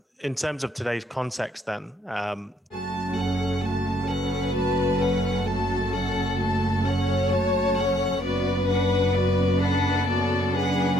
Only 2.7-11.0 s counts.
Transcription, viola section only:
2.70 3.12 A3 soft
2.70 3.12 F#4 soft
3.15 3.62 C#4 soft
3.15 3.62 A4 soft
3.62 4.08 A3 soft
3.62 4.09 F#4 soft
4.08 4.54 C#4 soft
4.08 4.54 A4 soft
4.54 4.97 A3 soft
4.54 4.97 F#4 soft
4.99 5.46 C#4 soft
4.99 5.46 A4 soft
5.46 5.92 A3 soft
5.46 5.93 F#4 soft
5.93 6.39 C#4 soft
5.93 6.39 A4 soft
6.39 6.82 A3 soft
6.39 6.82 F#4 soft
6.85 7.31 C#4 soft
6.85 7.31 A4 soft
7.32 7.78 A3 soft
7.32 7.78 F#4 soft
7.78 8.24 C#4 soft
7.78 8.24 A4 soft
8.23 8.66 B3 soft
8.23 8.66 F#4 soft
8.70 9.16 D4 soft
8.70 9.16 B4 soft
9.16 9.62 B3 soft
9.16 9.62 F#4 soft
9.60 10.07 D4 soft
9.60 10.07 B4 soft
10.07 10.50 B3 soft
10.07 10.50 F#4 soft
10.53 10.99 D4 soft
10.53 10.99 B4 soft

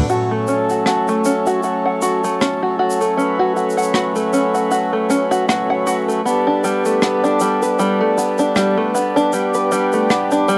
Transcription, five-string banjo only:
0.10 0.29 F#4 medium
0.31 0.47 A3 medium
0.48 0.68 C#4 medium
0.70 0.85 F#4 medium
0.87 1.06 F#4 medium
1.09 1.25 A3 medium
1.25 1.45 C#4 medium
1.47 1.62 F#4 medium
1.64 1.83 F#4 medium
1.85 2.01 F#5 medium
2.02 2.22 F#4 medium
2.24 2.39 A3 medium
2.41 2.60 C#4 medium
2.63 2.78 F#4 medium
2.79 2.98 F#4 medium
3.01 3.17 A3 medium
3.17 3.37 C#4 medium
3.39 3.54 F#4 medium
3.56 3.76 F#4 medium
3.77 3.93 F#5 medium
3.95 4.14 F#4 medium
4.16 4.31 A3 medium
4.33 4.52 C#4 medium
4.54 4.70 F#4 medium
4.71 4.91 F#4 medium
4.93 5.09 A3 medium
5.10 5.29 C#4 medium
5.31 5.46 F#4 medium
5.48 5.68 F#4 medium
5.70 5.85 F#5 medium
5.87 6.06 F#4 medium
6.08 6.24 A3 medium
6.25 6.45 B3 medium
6.47 6.62 D4 medium
6.64 6.83 G3 medium
6.86 7.01 A3 medium
7.03 7.22 B3 medium
7.24 7.39 D4 medium
7.41 7.60 G3 medium
7.63 7.78 B4 medium
7.79 7.99 G3 medium
8.01 8.16 A3 medium
8.18 8.37 B3 medium
8.39 8.54 D4 medium
8.56 8.75 G3 medium
8.78 8.94 A3 medium
8.94 9.14 B3 medium
9.16 9.31 D4 medium
9.33 9.52 G3 medium
9.54 9.70 B4 medium
9.72 9.91 G3 medium
9.93 10.08 A3 medium
10.10 10.29 B3 medium
10.32 10.47 D4 medium
10.48 10.57 G3 medium

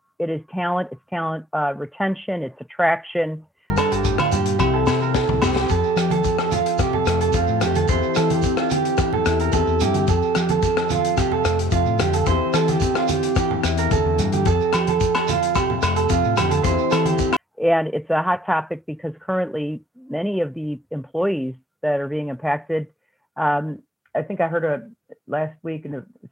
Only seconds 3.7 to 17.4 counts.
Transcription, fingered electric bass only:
3.92 4.16 G1 medium
4.32 4.57 G2 medium
4.60 4.84 C2 loud
4.87 5.23 C3 medium
5.28 5.65 C2 medium
5.70 5.82 F2 medium
5.96 6.21 F3 medium
7.07 7.31 F2 medium
7.34 7.46 F2 medium
7.48 7.60 A2 medium
7.62 7.86 F2 medium
7.89 8.01 E2 medium
8.17 8.41 E3 medium
9.26 9.50 E2 medium
9.53 9.66 E2 medium
9.67 9.79 E2 medium
9.81 10.05 G2 medium
10.08 10.20 F2 medium
10.36 10.60 F3 medium
11.45 11.69 F2 loud
11.72 11.85 F2 medium
11.86 11.98 A2 medium
11.99 12.23 F2 medium
12.27 12.39 E2 medium
12.54 12.78 E3 medium
13.64 13.88 E2 medium
13.91 14.04 E2 medium
14.05 14.17 E2 medium
14.19 14.43 G2 medium
14.46 14.58 F2 medium
14.74 14.98 F3 medium
15.83 16.07 F2 medium
16.10 16.22 F2 medium
16.25 16.36 A2 medium
16.38 16.62 F2 medium
16.65 16.77 E2 medium
16.92 17.16 E3 medium

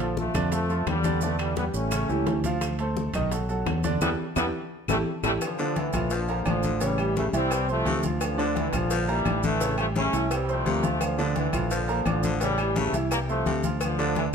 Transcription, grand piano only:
0.00 0.28 F3 medium
0.00 0.29 F4 medium
0.00 0.29 A4 medium
0.34 0.49 D3 medium
0.34 0.49 D4 medium
0.34 0.49 D5 medium
0.52 0.66 F3 medium
0.52 0.67 F4 medium
0.52 0.67 A4 medium
0.69 0.98 F3 medium
0.69 0.98 F4 medium
0.69 0.99 A4 medium
1.04 1.19 D3 medium
1.04 1.19 D4 medium
1.04 1.19 D5 medium
1.23 1.51 D3 medium
1.23 1.51 D4 medium
1.23 1.51 D5 medium
1.57 1.86 G3 medium
1.57 1.86 G4 medium
1.57 1.86 B4 medium
1.91 2.06 C#3 medium
1.91 2.06 C#4 medium
1.91 2.06 C#5 medium
2.09 2.38 E3 medium
2.09 2.38 E4 medium
2.09 2.38 G4 medium
2.45 2.73 F3 medium
2.45 2.74 F4 medium
2.45 2.74 F5 medium
2.80 3.08 A3 medium
2.80 3.08 A4 medium
2.80 3.09 C5 medium
3.15 3.29 D#3 medium
3.15 3.29 D#4 medium
3.15 3.29 D#5 medium
3.32 3.46 F#3 medium
3.32 3.46 F#4 medium
3.32 3.46 A4 medium
3.49 3.78 F#3 medium
3.49 3.78 F#4 medium
3.49 3.78 A4 medium
3.84 3.99 D3 medium
3.84 3.98 D4 medium
3.84 3.99 D5 medium
4.02 4.13 D4 loud
4.02 4.13 E4 medium
4.02 4.13 G4 medium
4.37 4.48 D4 loud
4.37 4.48 E4 loud
4.37 4.48 G4 medium
4.90 5.01 E4 loud
4.90 5.01 G4 loud
4.90 5.01 A4 loud
5.24 5.35 E4 loud
5.24 5.35 G4 loud
5.24 5.35 A4 medium
5.59 5.88 D3 medium
5.59 5.88 D4 medium
5.59 5.88 D5 medium
5.94 6.23 F3 medium
5.94 6.23 F4 medium
5.94 6.23 F5 medium
6.29 6.43 A#3 medium
6.29 6.43 A#4 medium
6.29 6.44 A#5 medium
6.46 6.74 D4 medium
6.46 6.74 D5 medium
6.46 6.75 D6 medium
6.81 6.95 C#3 medium
6.81 6.95 C#4 medium
6.81 6.96 C#5 medium
6.99 7.27 G3 medium
6.99 7.27 G4 medium
6.99 7.28 G5 medium
7.33 7.48 E3 medium
7.33 7.48 E4 medium
7.33 7.48 E5 medium
7.51 7.65 G3 medium
7.51 7.66 G4 medium
7.51 7.66 G5 medium
7.68 7.97 C4 medium
7.68 7.97 C5 medium
7.68 7.97 C6 medium
8.03 8.32 F3 medium
8.03 8.32 F4 medium
8.03 8.32 F5 medium
8.38 8.67 D3 medium
8.38 8.67 D4 medium
8.38 8.67 D5 medium
8.73 9.02 F3 medium
8.73 9.02 F4 medium
8.73 9.02 F5 medium
9.08 9.23 A#3 medium
9.08 9.23 A#4 medium
9.08 9.23 A#5 medium
9.26 9.55 D4 medium
9.26 9.55 D5 medium
9.26 9.55 D6 medium
9.61 9.75 C#3 medium
9.61 9.76 C#4 medium
9.61 9.76 C#5 medium
9.78 10.07 G3 medium
9.78 10.07 G4 medium
9.78 10.07 G5 medium
10.13 10.27 E3 medium
10.13 10.28 E4 medium
10.13 10.28 E5 medium
10.31 10.45 G3 medium
10.31 10.46 G4 medium
10.31 10.46 G5 medium
10.49 10.77 C4 medium
10.49 10.78 C5 medium
10.49 10.78 C6 medium
10.83 11.12 F3 medium
10.83 11.12 F4 medium
10.83 11.12 F5 medium
11.19 11.47 D3 medium
11.19 11.47 D4 medium
11.19 11.48 D5 medium
11.54 11.83 F3 medium
11.54 11.82 F4 medium
11.54 11.83 F5 medium
11.89 12.03 A#3 medium
11.89 12.03 A#4 medium
11.89 12.03 A#5 medium
12.07 12.35 D4 medium
12.07 12.35 D5 medium
12.07 12.35 D6 medium
12.42 12.56 C#3 medium
12.42 12.56 C#4 medium
12.42 12.56 C#5 medium
12.59 12.87 G3 medium
12.59 12.88 G4 medium
12.59 12.88 G5 medium
12.94 13.08 E3 medium
12.94 13.09 E4 medium
12.94 13.09 E5 medium
13.11 13.26 G3 medium
13.11 13.26 G4 medium
13.11 13.26 G5 medium
13.29 13.58 C4 medium
13.29 13.58 C5 medium
13.29 13.58 C6 medium
13.64 13.93 F3 medium
13.64 13.93 F4 medium
13.64 13.93 F5 medium
13.99 14.28 D3 medium
13.99 14.28 D4 medium
13.99 14.28 D5 medium

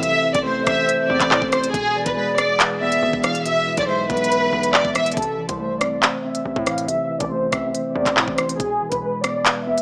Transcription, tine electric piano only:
0.00 0.02 C3 loud
0.00 1.10 C3 loud
0.00 0.24 E3 medium
0.00 0.46 A3 medium
0.00 0.67 C4 medium
0.00 0.24 C5 loud
0.24 1.31 E3 medium
0.46 1.53 A3 medium
0.67 1.08 C4 medium
0.88 1.74 C5 loud
1.09 1.74 C4 medium
1.53 1.74 E3 medium
1.74 2.81 B2 loud
1.95 3.03 E3 medium
2.17 3.24 G#3 medium
2.60 3.67 B4 loud
2.82 3.89 B3 medium
3.24 3.66 E3 medium
3.45 4.52 B2 loud
3.67 4.74 E3 medium
3.88 4.95 G#3 loud
4.09 4.52 B3 loud
4.32 5.17 B4 loud
4.53 5.17 B3 medium
4.95 5.17 E3 medium
5.17 6.24 C3 medium
5.38 6.45 E3 medium
5.60 6.67 A3 medium
5.82 6.23 C4 medium
6.02 7.10 C5 loud
6.24 7.31 C4 medium
6.67 7.08 E3 medium
6.88 7.95 C3 loud
7.09 8.17 E3 medium
7.31 8.38 A3 medium
7.52 7.94 C4 medium
7.74 8.60 C5 loud
7.95 8.60 C4 medium
8.38 8.60 E3 medium
8.60 9.67 B2 medium
8.81 9.81 E3 medium
9.03 9.81 G#3 medium
9.24 9.66 B3 medium
9.46 9.81 B4 loud
9.67 9.81 B3 medium

